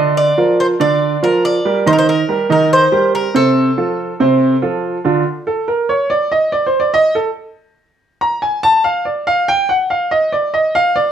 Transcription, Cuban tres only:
Already playing: D#5
0.17 D5
0.60 C5
0.81 D5
1.24 A#4
1.45 D5
1.87 C5
1.93 A#4
1.99 C5
2.09 A#4
2.52 A#4
2.73 C5
3.15 A#4
3.36 A4

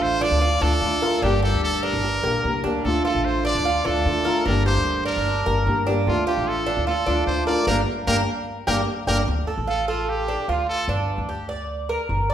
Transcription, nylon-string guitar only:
Already playing: D3 A3 D4 F4
0.41 muted nylon-string guitar stroke
0.62 A3 D4 F4
0.82 D3 A3 D4 F4
1.02 A3 D4 F4
1.22 D3 G3 A#3 D4 G4
2.04 muted nylon-string guitar stroke
2.24 G3 A#3 D4 G4
2.44 G3 A#3 D4 G4
2.64 G3 A#3 D4 G4
2.84 D3 A3 D4 F4
3.65 muted nylon-string guitar stroke
3.85 A3 D4 F4
4.05 D3 A3 D4 F4
4.26 A3 D4 F4
4.46 D3 G3 A#3 D4 G4
5.27 muted nylon-string guitar stroke
5.46 G3 A#3 D4 G4
5.66 G3 A#3 D4 G4
5.87 G3 A#3 D4 G4
6.07 D3 A3 D4 F4
6.88 muted nylon-string guitar stroke
7.07 A3 D4 F4
7.27 D3 A3 D4 F4
7.48 A3 D4 F4
7.68 G3 A#3 D4
8.08 G3 A#3 D4
8.68 G3 A#3 D4
9.08 G3 A#3 D4

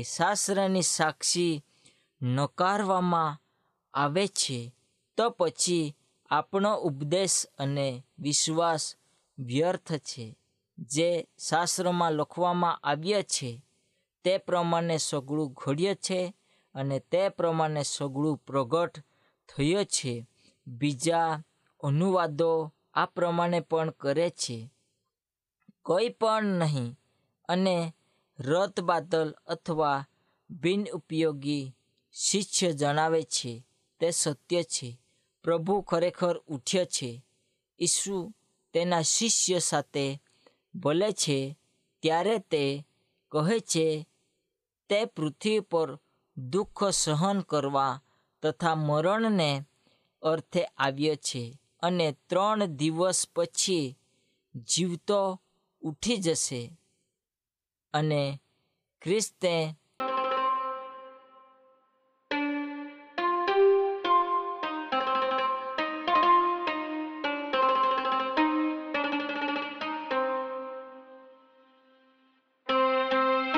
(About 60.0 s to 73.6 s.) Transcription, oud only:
60.08 C4
60.17 C4
60.24 C4
60.31 C4
60.37 C4
62.31 D4
63.18 F4
63.48 G4
64.04 F4
64.63 D#4
64.92 C4
65.00 C4
65.07 C4
65.15 C4
65.22 C4
65.31 C4
65.38 C4
65.78 D#4
66.08 F4
66.15 D#4
66.23 F4
66.67 D#4
67.24 D4
67.53 C4
67.62 C4
67.69 C4
67.75 C4
67.83 C4
67.91 C4
67.98 C4
68.05 C4
68.12 C4
68.19 C4
68.37 D#4
68.94 D4
69.04 D4
69.12 D4
69.20 D4
69.29 D4
69.35 D4
69.41 D4
69.48 D4
69.56 D4
69.62 D4
69.81 D#4
70.11 C4
72.69 C4
73.11 C4
73.54 D#4

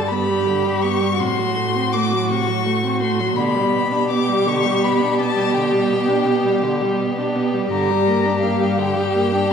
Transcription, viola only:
Already playing: G3
0.11 B3
0.29 G3
0.46 D3
0.65 G3
0.83 B3
1.01 G3
1.19 C3
1.39 F#3
1.57 A3
1.75 C4
1.94 A3
2.13 F#3
2.30 C3
2.48 F#3
2.66 A3
2.84 C4
3.01 A3
3.19 F#3
3.37 D3
3.56 G3
3.73 B3
3.92 D4
4.10 B3
4.29 G3
4.46 D3
4.65 G3
4.84 B3
5.01 D4
5.20 B3
5.36 G3
5.55 D3
5.72 G3
5.91 B3
6.08 D4
6.26 B3
6.44 G3
6.63 D3
6.82 G3
7.00 B3
7.18 D4
7.35 B3
7.54 G3
7.72 D3
7.90 G3
8.07 A#3
8.25 D4
8.43 A#3
8.60 G3
8.78 D3
8.96 G3
9.15 A#3
9.32 D4

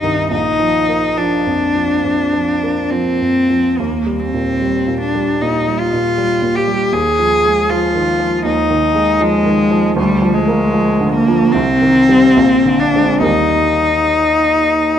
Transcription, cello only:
Already playing: D#4
0.31 D#4
1.18 D4
2.91 C4
3.78 A#3
4.19 C4
5.00 D4
5.41 D#4
5.79 F4
6.55 G4
6.93 G#4
7.70 F4
8.45 D#4
9.21 G#3
9.97 G3
10.34 G#3
11.12 A#3
11.52 C4
12.79 D4
13.23 D#4

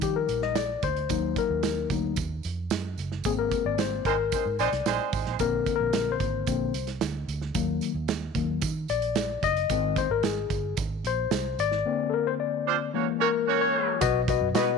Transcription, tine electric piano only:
Already playing: F3 G3 D#4
0.03 G4
0.16 A#4
0.43 D#5
0.56 D5
0.84 C5
1.10 F#3 A#3 D#4
1.38 A#4
1.91 F#3 A#3 D#4
3.25 G#3 A#3 C4 G#4
3.39 A#4
3.66 D5
3.80 C5
4.06 A#4
4.61 D5
5.40 D3 A#3 C4 A#4
5.76 A#4
6.12 C5
6.48 D3 A#3 C4
7.54 D#3 F#3 A#3
8.35 D#3 F#3 A#3
8.90 D5
9.44 D#5
9.70 D#3 G#3 C4
9.98 C5
10.11 A#4
10.25 G#4
11.07 C5
11.60 D5
11.85 D3 A#3 C4
12.10 A4 A#4
12.27 C5
12.40 D5
12.94 E3 G#3 A#3
13.22 A#4
13.61 C#5
14.01 B2 F#4 B4 D#5
14.29 F#4 B4 D#5
14.55 F#4 B4 D#5

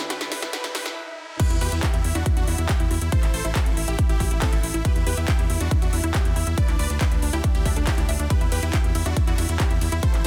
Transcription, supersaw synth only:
0.10 G4 B4
0.21 E4
0.32 G4 B4
0.42 E4
0.53 G4 B4
0.64 E4
0.75 G4 B4
0.86 E4
1.40 G4 B4
1.50 E4
1.61 G4 B4
1.72 E4
1.83 E4 G4
1.94 E4
2.04 E4
2.15 D4 F#4
2.26 E4
2.37 D4 F#4
2.48 E4
2.58 E4
2.69 E4 G4
2.80 E4
2.91 E4
3.01 E4
3.12 A4 C5
3.23 E4
3.34 A4 C5
3.45 E4
3.55 C4 A4
3.66 E4
3.77 E4
3.88 E4 G4
3.99 E4
4.09 E4 G4
4.20 E4
4.31 E4
4.42 C4 A4
4.53 E4
4.63 E4
4.74 E4
4.85 G4 B4
4.96 E4
5.07 G4 B4
5.17 E4
5.28 E4 G4
5.39 E4
5.50 E4
5.60 D4 F#4
5.71 E4
5.82 D4 F#4
5.93 E4
6.04 E4
6.15 E4 G4
6.25 E4
6.36 E4
6.47 E4
6.58 B4 D5
6.68 D4
6.79 B4 D5
6.90 D4
7.01 D4 B4
7.12 D4
7.22 D4
7.33 E4 G4
7.44 D4
7.55 E4 G4
7.66 D4
7.76 D4
7.87 E4 G4
7.98 D4
8.09 D4
8.19 D4
8.30 G4 B4
8.41 E4
8.52 G4 B4
8.63 E4
8.73 E4 G4
8.84 E4
8.95 E4
9.06 D4 F#4
9.17 E4
9.27 D4 F#4
9.38 E4
9.49 E4
9.60 E4 G4
9.70 E4
9.81 E4
9.92 E4
10.03 A4 C5
10.14 E4

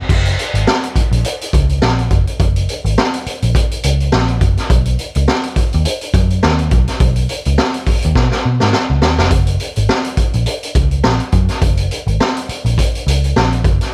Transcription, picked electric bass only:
0.09 F#1
0.54 G#1
0.96 muted picked electric bass stroke
1.11 A#1
1.54 C#2
1.83 A#1
2.11 F#1
2.40 F#1
2.85 G#1
3.26 muted picked electric bass stroke
3.43 A#1
3.84 C#2
4.13 A#1
4.41 F#1
4.70 B1
5.16 C#2
5.57 muted picked electric bass stroke
5.74 D#2
6.14 F#2
6.44 D#2
6.72 B1
7.00 B1
7.46 C#2
7.86 muted picked electric bass stroke
8.05 D#2
8.16 B2
8.45 B2
8.62 G#2
8.90 C#2
9.03 D#2
9.18 F1
9.31 F#1
9.77 G#1
10.17 muted picked electric bass stroke
10.34 A#1
10.75 C#2
11.04 A#1
11.33 F#2
11.62 F#1
12.07 G#1
12.49 muted picked electric bass stroke
12.65 A#1
13.07 C#2
13.36 A#1
13.65 F#1

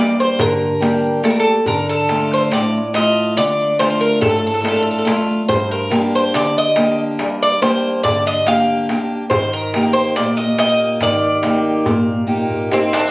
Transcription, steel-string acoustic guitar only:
Already playing: G2 G3 A#3 G4
0.39 D3
0.80 G3 A#3 G4
1.23 A3 A#3 G4
1.66 D3
2.09 A3 D4 F4
2.51 A2
2.94 A3 F4
3.38 D3
3.79 A3 D4 F4
4.21 A2
4.63 A3 D4 F4
5.05 A3 D4 F4
5.49 G2
5.90 A#3 D4 G4
6.34 D3
6.77 A#3 D4 G4
7.21 G2
7.61 A#3 D4 G4
8.04 D3
8.47 A#3 D4 G4
8.89 A#3 D4 G4
9.33 D#3
9.75 A#3 D#4 G4
10.17 A#2
10.59 A#3 D#4 G4
11.02 D#3
11.44 A#3 D#4 G4
11.87 A#2
12.27 A#3 D#4 G4
12.71 A#3 D#4 G4

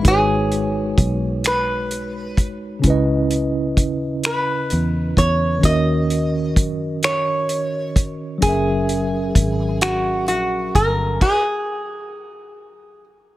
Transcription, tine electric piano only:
0.00 G#3 D#4
0.05 F#4 B4
0.10 C#5
2.79 C#3 C#4
2.85 E4 B4
2.90 D#5
5.58 D#3 C#4
5.64 F#4 A#4
5.69 D#5
8.38 F#3 C#4
8.44 G#4 A#4
8.49 E5

